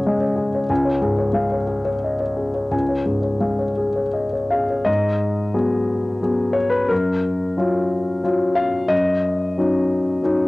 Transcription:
Already playing: F#2 C#3 G#3 G#4 C#5 F#5 G#5
0.06 G#3 D#5
0.20 C#5
0.36 G#4
0.55 C#5
0.70 C#2 G#5
0.85 C#5
1.02 G#2 G#4
1.18 C#5
1.33 G#3 F5
1.52 C#5
1.67 G#4
1.85 C#5
2.04 D#5
2.20 C#5
2.37 G#4
2.54 C#5
2.71 C#2 G#5
2.89 C#5
3.06 G#2 G#4
3.22 C#5
3.40 G#3 F5
3.59 C#5
3.77 G#4
3.96 C#5
4.13 D#5
4.33 C#5
4.50 G#4 F5
4.70 C#5
4.85 G#2 D#5
5.54 F#3 B3 G#4
6.22 F#3 B3 G#4
6.53 C#5
6.70 B4
6.88 F#2 A#4
7.57 F#3 C#4 F4
8.24 F#3 C#4 F4
8.55 F5
8.88 F#2 D#5
9.58 F#3 C#4 D#4
10.23 F#3 C#4 D#4

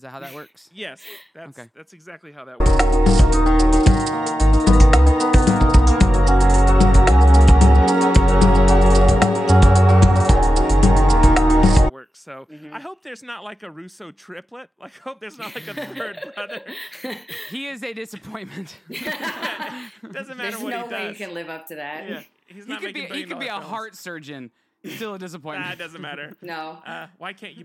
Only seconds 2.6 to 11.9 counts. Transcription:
Already playing: D#1 D#3 F#3 A#3 C#4 D#4 F#4 A#4 A#5
2.66 kick, open hi-hat, shaker
2.69 shaker
2.73 shaker
2.76 D#3, snare, open hi-hat, shaker
2.80 shaker
2.83 shaker
2.86 shaker
2.89 D#3, open hi-hat, shaker
2.93 shaker
3.06 A#3, low conga, shaker
3.08 shaker
3.11 shaker
3.13 shaker
3.15 shaker
3.17 kick, open hi-hat, shaker
3.19 D#3, shaker
3.32 D#4, open hi-hat, shaker
3.46 D#3, shaker
3.59 F#3, shaker
3.73 D#3, open hi-hat, shaker
3.76 shaker
3.80 shaker
3.83 D#3, open hi-hat, low conga, shaker
3.86 kick, shaker
3.90 shaker
3.93 shaker
3.97 open hi-hat, shaker
4.00 shaker
4.06 shaker
4.13 A#3
4.26 open hi-hat, shaker
4.40 G#1 D#3, open hi-hat, shaker
4.53 D#3, open hi-hat, shaker
4.60 open hi-hat
4.66 G#1 B3, open hi-hat, low conga, shaker
4.73 open hi-hat
4.80 D#3, kick, open hi-hat, shaker
4.93 C#2 D#4, snare, open hi-hat, shaker
5.06 D#3, open hi-hat, shaker
5.20 B3, shaker
5.33 B3, kick, open hi-hat
5.38 open hi-hat
5.42 open hi-hat
5.47 A#3, open hi-hat, low conga, shaker
5.52 open hi-hat
5.56 open hi-hat
5.60 D#4, kick, shaker
5.70 B3, shaker
5.74 B1, kick, shaker
5.87 A#3, open hi-hat, shaker
6.00 F#1 F#3, kick, open hi-hat, low conga, shaker
6.14 F#3, open hi-hat, shaker
6.19 C#4
6.27 C#4 F#5, shaker
6.40 F#3, open hi-hat, shaker
6.50 G#4, open hi-hat
6.54 F#4, open hi-hat
6.58 open hi-hat
6.67 F#3, open hi-hat, shaker
6.80 A#3 A#4, low conga, shaker
6.94 F#3, kick, open hi-hat, shaker
7.07 C#2 F#3 G#5, snare, open hi-hat, shaker
7.21 open hi-hat, shaker
7.27 open hi-hat
7.34 A#3, open hi-hat, shaker
7.41 open hi-hat
7.48 kick, open hi-hat, shaker
7.61 F#3, open hi-hat, low conga, shaker
7.75 F#3, shaker
7.88 C#4 A#5, shaker
8.01 F#3, open hi-hat, shaker
8.15 F#1 F#4, kick, open hi-hat, shaker
8.28 F#3, open hi-hat
8.41 A#3, low conga, shaker
8.55 F#3, shaker
8.68 F#3 F#5, open hi-hat, shaker
8.81 open hi-hat, shaker
8.86 open hi-hat
8.90 open hi-hat
8.95 A#3, shaker
9.08 kick, open hi-hat, shaker
9.22 F#3, snare, open hi-hat, low conga, shaker
9.35 F#3, open hi-hat, shaker
9.48 F#2 C#4 F#5, shaker
9.62 F#3, kick, open hi-hat, shaker
9.75 F#4, open hi-hat, shaker
9.89 F#3, shaker
10.02 A#3, kick, low conga, shaker
10.15 F#3, open hi-hat, shaker
10.20 open hi-hat
10.25 G#5, open hi-hat
10.29 D#1 D#3, kick, open hi-hat, shaker
10.39 D#4, open hi-hat, shaker
10.56 F#3, shaker
10.69 F#1, open hi-hat
10.83 D#3, open hi-hat, low conga, shaker
10.96 D#3, open hi-hat, shaker
11.09 D#1 A#3 A#5, shaker
11.23 D#3 F#4, kick, open hi-hat, shaker
11.36 D#4, snare, open hi-hat, shaker
11.50 D#3, open hi-hat, shaker
11.63 F#3, low conga, shaker
11.66 shaker
11.68 shaker
11.70 shaker
11.73 shaker
11.74 D#3, kick, open hi-hat, shaker
11.77 shaker

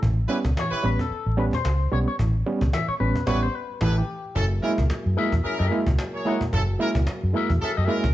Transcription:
0.02 A1 A2 E3, cajon bass
0.28 G3 B3 C#4 E4 G4 B4, cajon slap
0.44 C#2 B3 C#4, cajon bass
0.57 A2 E3 C#5, cajon slap
0.71 E4 G4 B4, muted fingered electric bass stroke
0.83 A1 G3 B3 C#4 B4, cajon slap
0.99 B3 C#4 A4, cajon bass
1.11 muted fingered electric bass stroke, cajon slap
1.26 A1, cajon slap
1.37 G3 B3 C#4 B4, cajon slap
1.53 C5, cajon bass, cajon slap
1.65 C#2, cajon slap
1.80 cajon slap
1.92 B1 G3 B3 C#4 C#5, cajon slap
2.07 C#5, cajon slap
2.19 A1 A2 E3, cajon bass
2.46 G3 B3 C#4, cajon slap
2.61 C#2 B3 C#4, cajon bass
2.73 A2 E3 E5, cajon slap
2.88 C#5, muted fingered electric bass stroke
3.00 A1 G3 B3 C#4 B4
3.15 B3 C#4, cajon bass
3.27 A1 G3 B3 C#4 E4 G4 B4 C#5, cajon bass, cajon slap
3.43 C5
3.55 B4
3.81 A1 A2 E3 E4 G4 A4 B4, cajon bass, cajon slap
3.98 G4
4.35 F#1 F#3 A#3 C#4 E4 G#4 A4, cajon bass
4.62 G#3 A#3 C#4 E4 A#4, cajon slap
4.78 C#2 A#3 E4, cajon bass
4.90 F#3, muted fingered electric bass stroke, cajon slap
5.05 F#2, cajon slap
5.17 G#3 A#3 E4 G#4 A#4 E5, cajon slap
5.32 E2 A#3 E4, cajon bass
5.44 C#4 E4 G#4 A#4 E5, muted fingered electric bass stroke, cajon slap
5.59 F#2 G#4 A#4 E5, cajon slap
5.71 G#3 A#3 E4
5.86 C#2, cajon bass, cajon slap
5.99 cajon slap
6.13 G#4 A#4 C#5, cajon slap
6.25 G#3 A#3 E4 G#4 A#4 F#5, cajon slap
6.40 cajon bass, cajon slap
6.52 F#1 F#3 C#4 E4 F#4 A4, cajon bass
6.79 G#3 A#3 C#4 E4 A#4, cajon slap
6.95 C#2 A#3 E4, cajon bass
7.06 F#3, muted fingered electric bass stroke, cajon slap
7.22 F#2, cajon slap
7.33 G#3 A#3 E4 G#4 A#4 E5, cajon slap
7.49 E2 A#3 E4, cajon bass
7.61 C#4 E4 G#4 A4 A#4 E5, muted fingered electric bass stroke, cajon slap
7.77 F#2 G#4 A#4 E5, cajon slap
7.88 G#3 A#3 C#4 E4 A#4
8.04 C#2, cajon bass, cajon slap

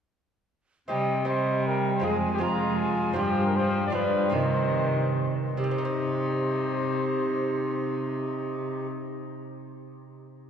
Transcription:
0.88 C3 G3 C4 G4 D#5 G5
1.25 G3 C4 G4 C5 D#5
1.66 A#4 G5
1.95 C5
2.00 F2 G#3 C4 F4
2.04 F2 G#3 G#4 G#5
2.34 G4
2.38 G#3 C4 F4
2.43 G#3 A#5
2.78 G#5
3.13 G2 F3 C4 F4 G4 G5
3.46 A#4
3.56 F3 C5
3.86 D5
3.90 G2 F3 D4 F4 B4 D5
4.30 C3 D#3 C4 D#4 C5
4.34 D#5
5.56 C3 D#4 G4 C5
5.64 G3
5.71 C4
5.78 D#4
5.85 C5

